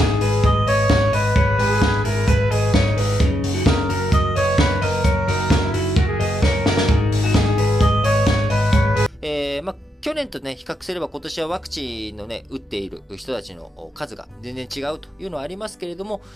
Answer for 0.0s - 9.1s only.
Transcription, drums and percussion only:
0.21 open hi-hat
0.44 kick, closed hi-hat
0.67 open hi-hat
0.89 kick, snare, closed hi-hat
1.13 open hi-hat
1.36 kick, closed hi-hat
1.59 open hi-hat
1.82 kick, snare
2.05 open hi-hat
2.28 kick, closed hi-hat
2.51 open hi-hat
2.74 kick, snare, closed hi-hat
2.97 open hi-hat
3.20 kick, closed hi-hat
3.44 open hi-hat
3.66 kick, snare, closed hi-hat
3.90 open hi-hat
4.12 kick, closed hi-hat
4.36 open hi-hat
4.58 kick, snare, closed hi-hat
4.82 open hi-hat
5.04 kick, closed hi-hat
5.28 open hi-hat
5.50 kick, snare, closed hi-hat
5.74 open hi-hat
5.96 kick, closed hi-hat
6.20 open hi-hat
6.42 kick, snare
6.66 snare
6.77 snare
6.88 kick, closed hi-hat
7.12 open hi-hat
7.34 kick, snare, closed hi-hat
7.58 open hi-hat
7.81 kick, closed hi-hat
8.04 open hi-hat
8.26 kick, snare, closed hi-hat
8.50 open hi-hat
8.73 kick, closed hi-hat
8.96 open hi-hat

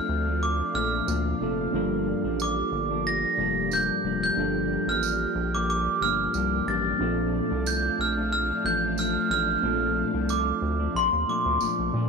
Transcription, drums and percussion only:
1.08 tambourine
2.40 tambourine
3.71 tambourine
5.03 tambourine
6.34 tambourine
7.66 tambourine
8.98 tambourine
10.29 tambourine
11.61 tambourine

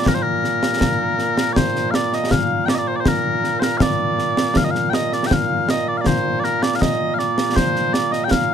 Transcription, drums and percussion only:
0.06 concert bass drum, snare
0.44 snare
0.63 snare
0.81 concert bass drum, snare
1.19 snare
1.38 snare
1.56 concert bass drum, snare
1.76 snare
1.94 snare
2.13 snare
2.31 concert bass drum, snare
2.68 snare
3.06 concert bass drum, snare
3.44 snare
3.62 snare
3.80 concert bass drum, snare
4.19 snare
4.37 snare
4.56 concert bass drum, snare
4.75 snare
4.93 snare
5.12 snare
5.31 concert bass drum, snare
5.69 snare
6.06 concert bass drum, snare
6.44 snare
6.63 snare
6.82 concert bass drum, snare
7.19 snare
7.38 snare
7.57 concert bass drum, snare
7.76 snare
7.94 snare
8.13 snare
8.31 concert bass drum, snare

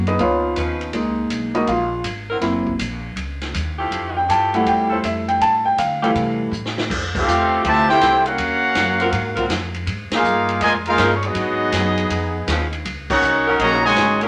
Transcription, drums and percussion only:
0.07 ride
0.19 kick, ride
0.56 kick, hi-hat pedal, ride
0.81 ride
0.93 kick, ride
1.30 kick, hi-hat pedal, ride
1.55 ride
1.67 kick, ride
2.04 kick, hi-hat pedal, ride
2.42 kick, snare, ride
2.67 kick
2.79 kick, hi-hat pedal, ride
3.17 kick, ride
3.41 snare, ride
3.54 kick, hi-hat pedal, ride
3.92 kick, ride
4.29 kick, hi-hat pedal, ride
4.54 ride
4.66 kick, ride
5.04 kick, hi-hat pedal, ride
5.28 ride
5.41 kick, ride
5.78 kick, hi-hat pedal, ride
6.04 ride
6.15 kick, ride
6.53 hi-hat pedal
6.66 snare
6.78 snare
6.90 kick, crash
7.15 kick, crash
7.28 hi-hat pedal
7.64 kick, ride
7.89 snare
8.01 kick, snare, hi-hat pedal, ride
8.26 ride
8.38 kick, ride
8.75 kick, snare, hi-hat pedal, ride
9.00 ride
9.12 kick, ride
9.37 kick, ride
9.50 kick, snare, hi-hat pedal, ride
9.74 ride
9.87 kick, ride
10.12 snare, ride
10.24 hi-hat pedal
10.49 ride
10.61 kick, ride
10.86 ride
10.98 kick, snare, hi-hat pedal, ride
11.23 ride
11.35 kick, ride
11.72 kick, snare, hi-hat pedal, ride
11.98 ride
12.10 kick, ride
12.48 kick, snare, hi-hat pedal, ride
12.73 ride
12.85 kick, ride
13.10 kick, crash
13.22 hi-hat pedal
13.60 kick, ride
13.96 kick, snare, hi-hat pedal, ride
14.21 ride

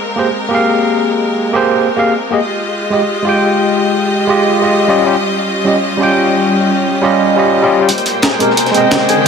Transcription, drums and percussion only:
7.89 closed hi-hat
7.98 closed hi-hat
8.06 snare, closed hi-hat
8.22 snare, closed hi-hat
8.40 closed hi-hat
8.51 snare
8.57 closed hi-hat
8.66 snare, closed hi-hat
8.74 closed hi-hat
8.91 snare, closed hi-hat
9.09 closed hi-hat

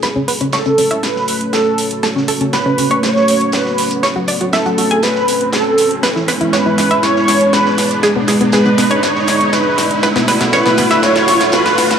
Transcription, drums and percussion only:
0.03 snare, closed hi-hat
0.28 closed hi-hat, open hi-hat
0.41 closed hi-hat
0.53 snare, closed hi-hat
0.66 closed hi-hat
0.78 closed hi-hat, open hi-hat
0.91 closed hi-hat
1.03 snare, closed hi-hat
1.16 snare
1.28 closed hi-hat, open hi-hat
1.41 closed hi-hat
1.53 snare, closed hi-hat
1.78 closed hi-hat, open hi-hat
1.91 closed hi-hat
2.03 snare, closed hi-hat
2.17 snare
2.28 closed hi-hat, open hi-hat
2.41 closed hi-hat
2.53 snare, closed hi-hat
2.78 closed hi-hat, open hi-hat
2.91 closed hi-hat
3.03 snare, closed hi-hat
3.16 snare
3.28 snare, closed hi-hat, open hi-hat
3.41 closed hi-hat
3.52 snare, closed hi-hat
3.66 snare
3.78 snare, open hi-hat
3.91 closed hi-hat
4.03 snare, closed hi-hat
4.28 closed hi-hat, open hi-hat
4.41 closed hi-hat
4.53 snare, closed hi-hat
4.66 closed hi-hat
4.78 closed hi-hat, open hi-hat
4.91 closed hi-hat
5.03 snare, closed hi-hat
5.16 snare
5.28 closed hi-hat, open hi-hat
5.41 closed hi-hat
5.53 snare, closed hi-hat
5.78 closed hi-hat, open hi-hat
5.91 closed hi-hat
6.03 snare, closed hi-hat
6.16 snare
6.28 snare, closed hi-hat, open hi-hat
6.41 closed hi-hat
6.53 snare, closed hi-hat
6.78 snare, closed hi-hat, open hi-hat
6.91 closed hi-hat
7.03 snare, closed hi-hat
7.16 snare
7.28 snare, closed hi-hat, open hi-hat
7.41 closed hi-hat
7.53 snare, closed hi-hat
7.66 snare
7.77 snare, open hi-hat
7.91 closed hi-hat
8.03 snare, closed hi-hat
8.28 snare, closed hi-hat, open hi-hat
8.41 closed hi-hat
8.52 snare, closed hi-hat
8.66 closed hi-hat
8.78 snare, closed hi-hat, open hi-hat
8.91 closed hi-hat
9.03 snare, closed hi-hat
9.16 snare
9.27 snare, closed hi-hat, open hi-hat
9.41 closed hi-hat
9.53 snare, closed hi-hat
9.78 snare, closed hi-hat, open hi-hat
9.91 closed hi-hat
10.03 snare, closed hi-hat
10.15 snare
10.28 snare, closed hi-hat, open hi-hat
10.41 snare, closed hi-hat
10.53 snare, closed hi-hat
10.66 snare
10.77 snare, closed hi-hat, open hi-hat
10.91 snare, closed hi-hat
11.03 snare, closed hi-hat
11.16 snare
11.28 snare, closed hi-hat, open hi-hat
11.41 snare, closed hi-hat
11.52 snare, closed hi-hat
11.66 snare
11.78 snare, open hi-hat
11.90 snare, closed hi-hat

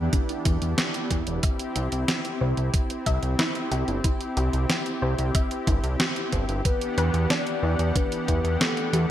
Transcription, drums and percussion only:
0.13 kick, closed hi-hat
0.29 closed hi-hat
0.45 kick, closed hi-hat
0.62 closed hi-hat
0.78 snare, closed hi-hat
0.94 closed hi-hat
1.11 kick, closed hi-hat
1.27 closed hi-hat
1.43 kick, closed hi-hat
1.59 closed hi-hat
1.76 closed hi-hat
1.92 closed hi-hat
2.08 snare, closed hi-hat
2.25 closed hi-hat
2.57 closed hi-hat
2.74 kick, closed hi-hat
2.90 closed hi-hat
3.06 kick, closed hi-hat
3.23 closed hi-hat
3.39 snare, closed hi-hat
3.55 closed hi-hat
3.72 closed hi-hat
3.88 closed hi-hat
4.04 kick, closed hi-hat
4.21 closed hi-hat
4.37 closed hi-hat
4.53 closed hi-hat
4.70 snare, closed hi-hat
4.86 closed hi-hat
5.19 closed hi-hat
5.35 kick, closed hi-hat
5.51 closed hi-hat
5.67 kick, closed hi-hat
5.84 closed hi-hat
6.00 snare, closed hi-hat
6.16 closed hi-hat
6.32 kick, closed hi-hat
6.49 closed hi-hat
6.65 kick, closed hi-hat
6.81 closed hi-hat
6.98 closed hi-hat
7.14 closed hi-hat
7.30 snare, closed hi-hat
7.47 closed hi-hat
7.79 closed hi-hat
7.96 kick, closed hi-hat
8.12 closed hi-hat
8.28 kick, closed hi-hat
8.45 closed hi-hat
8.61 snare, closed hi-hat
8.77 closed hi-hat
8.93 closed hi-hat

